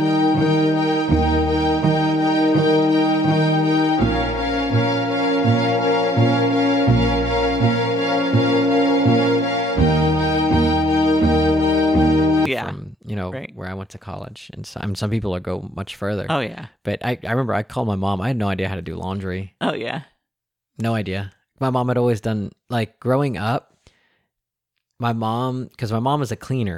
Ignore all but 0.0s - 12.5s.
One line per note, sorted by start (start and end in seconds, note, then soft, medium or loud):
0.00 0.28 D#3 soft
0.00 0.94 G3 soft
0.00 0.94 D#4 soft
0.00 0.37 D#4 soft
0.00 0.38 A#4 soft
0.00 0.37 G5 soft
0.38 0.99 D#3 soft
0.38 0.73 D#4 soft
0.38 0.74 A#4 soft
0.38 0.73 G5 soft
0.74 1.10 D#4 soft
0.74 1.09 A#4 soft
0.74 1.09 G5 soft
1.10 1.72 D#2 soft
1.10 1.72 D#3 soft
1.10 3.96 G3 soft
1.10 1.46 D#4 soft
1.10 3.97 D#4 soft
1.10 1.46 A#4 soft
1.10 1.45 G5 soft
1.46 1.82 D#4 soft
1.46 1.81 A#4 soft
1.46 1.81 G5 soft
1.82 2.44 D#3 soft
1.82 2.18 D#4 soft
1.82 2.18 A#4 soft
1.82 2.17 G5 soft
2.18 2.53 D#4 soft
2.18 2.55 A#4 soft
2.18 2.52 G5 soft
2.53 3.17 D#3 soft
2.53 2.90 D#4 soft
2.53 2.90 A#4 soft
2.53 2.89 G5 soft
2.90 3.26 D#4 soft
2.90 3.27 A#4 soft
2.90 3.24 G5 soft
3.25 3.89 D#3 soft
3.25 3.63 D#4 soft
3.25 3.63 A#4 soft
3.25 3.62 G5 soft
3.63 3.99 D#4 soft
3.63 4.00 A#4 soft
3.63 3.99 G5 soft
4.00 4.61 A#1 soft
4.00 4.62 A#2 medium
4.00 6.86 F3 soft
4.00 4.35 C#4 soft
4.00 6.85 C#4 soft
4.00 4.36 A#4 soft
4.00 4.36 F5 soft
4.37 4.71 C#4 soft
4.37 4.70 A#4 soft
4.37 4.72 F5 soft
4.72 5.34 A#2 soft
4.72 5.06 C#4 soft
4.72 5.06 A#4 soft
4.72 5.08 F5 soft
5.08 5.44 C#4 soft
5.08 5.43 A#4 soft
5.08 5.43 F5 soft
5.44 6.06 A#2 medium
5.44 5.80 C#4 soft
5.44 5.78 A#4 soft
5.44 5.80 F5 soft
5.79 6.16 C#4 soft
5.79 6.14 A#4 soft
5.79 6.17 F5 soft
6.15 6.79 A#2 medium
6.15 6.52 C#4 soft
6.15 6.51 A#4 soft
6.15 6.52 F5 soft
6.52 6.88 C#4 soft
6.52 6.87 A#4 soft
6.52 6.88 F5 soft
6.88 7.51 A#1 medium
6.88 7.51 A#2 medium
6.88 9.61 F3 medium
6.88 7.25 C#4 soft
6.88 9.61 C#4 medium
6.88 7.24 A#4 soft
6.88 7.24 F5 soft
7.25 7.60 C#4 soft
7.25 7.60 A#4 soft
7.25 7.60 F5 soft
7.61 8.23 A#2 medium
7.61 7.97 C#4 soft
7.61 7.95 A#4 soft
7.61 7.96 F5 soft
7.96 8.33 C#4 soft
7.96 8.31 A#4 soft
7.96 8.32 F5 soft
8.32 8.95 A#2 soft
8.32 8.69 C#4 soft
8.32 8.68 A#4 soft
8.32 8.68 F5 soft
8.69 9.04 C#4 soft
8.69 9.05 A#4 soft
8.69 9.05 F5 soft
9.05 9.67 A#2 medium
9.05 9.41 C#4 soft
9.05 9.41 A#4 soft
9.05 9.41 F5 soft
9.42 9.78 C#4 soft
9.42 9.76 A#4 soft
9.42 9.78 F5 soft
9.77 10.39 D#2 medium
9.77 10.40 D#2 soft
9.77 12.46 G3 soft
9.77 12.46 D#4 medium
9.77 10.14 D#4 soft
9.77 10.12 A#4 soft
9.77 10.14 G5 soft
10.14 10.50 D#4 soft
10.14 10.47 A#4 soft
10.14 10.50 G5 soft
10.48 11.12 D#2 medium
10.48 10.86 D#4 soft
10.48 10.85 A#4 soft
10.48 10.86 G5 soft
10.86 11.22 D#4 soft
10.86 11.22 A#4 soft
10.86 11.22 G5 soft
11.23 11.84 D#2 medium
11.23 11.58 D#4 soft
11.23 11.58 A#4 soft
11.23 11.59 G5 soft
11.59 11.95 D#4 soft
11.59 11.94 A#4 soft
11.59 11.95 G5 soft
11.95 12.46 D#2 soft
11.95 12.31 D#4 soft
11.95 12.30 A#4 soft
11.95 12.30 G5 soft
12.31 12.46 D#4 soft
12.31 12.46 A#4 soft
12.31 12.46 G5 soft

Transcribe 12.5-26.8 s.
Yeah. from you know Right. where I went to college, and some some people are go much further. oh, yeah. But I, I remember I called my mom. I had no idea how to do laundry. Oh, yeah. No idea. My mom had always done like growing up. My mom, because my mom was a cleaner,